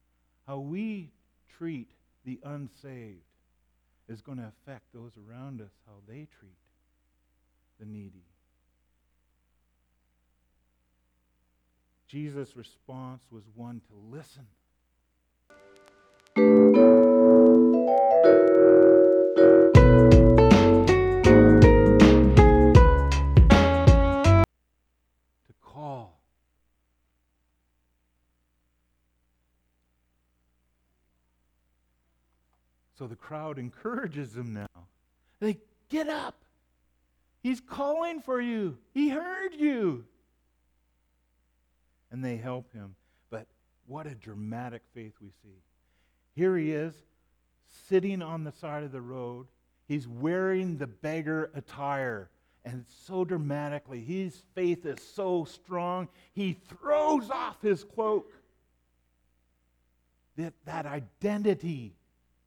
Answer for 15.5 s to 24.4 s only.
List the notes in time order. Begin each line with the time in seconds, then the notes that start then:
16.36 A3 D4 G4 B4
16.74 B3 E4 A4 C#5
17.74 B4 E5
17.87 C#5 G5
18.11 B4 E5
18.24 E4 F#4 A#4 C#5
19.36 E4 F#4 A#4 C#5
19.73 B1 B3 E4 A4 B4 C#5, kick, closed hi-hat, shaker
19.98 shaker
20.11 kick, closed hi-hat, shaker
20.36 A4, shaker
20.50 F#1, snare, closed hi-hat, high conga, shaker
20.74 shaker
20.87 F#4, closed hi-hat, low conga, shaker
21.11 shaker
21.23 G#1 A#3 D#4 F#4 G#4 C5, closed hi-hat, shaker
21.49 shaker
21.62 A#4, kick, closed hi-hat, shaker
21.86 high conga, shaker
22.00 C2, snare, closed hi-hat, shaker
22.24 high conga, shaker
22.36 A#3 D#4 G#4 C5, kick, closed hi-hat, low conga, shaker
22.61 shaker
22.75 C#2 B4, kick, closed hi-hat, shaker
22.98 shaker
23.11 closed hi-hat, shaker
23.36 kick, shaker
23.50 E2 C#4, snare, closed hi-hat, high conga, shaker
23.74 shaker
23.87 C#4, kick, closed hi-hat, low conga, shaker
24.11 muted upright bass stroke, shaker
24.24 F#1 E4, closed hi-hat, shaker